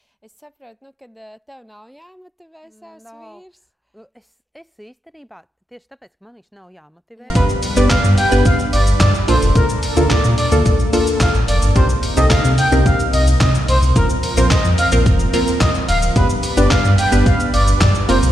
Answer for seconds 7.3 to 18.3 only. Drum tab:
HH |x-o-x-o-x-o-x-o-|x-o-x-o-x-o-x-o-|x-o-x-o-x-o-x-o-|x-o-x-o-x-o-x-o-|
SH |xxxxxxxxxxxxxxxx|xxxxxxxxxxxxxxxx|xxxxxxxxxxxxxxxx|xxxxxxxxxxxxxxxx|
CP |----x-------x---|----x-------x---|----x-------x---|----x-------x---|
SD |----o-------o---|----o-------o---|----o-------o---|----o-------o---|
BD |o---o---o---o---|o---o---o---o---|o---o---o---o---|o---o---o---o---|

HH |x-o-x-o-x-o-x-o-|
SH |xxxxxxxxxxxxxxxx|
CP |----x-------x---|
SD |----o-------o---|
BD |o---o---o---o---|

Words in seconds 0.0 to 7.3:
Es saprotu, nu, ka tev nav jāmotivē savs no. vīrs. Nu, es, es īstenībā tieši tāpēc, ka man viņš nav jāmotivē.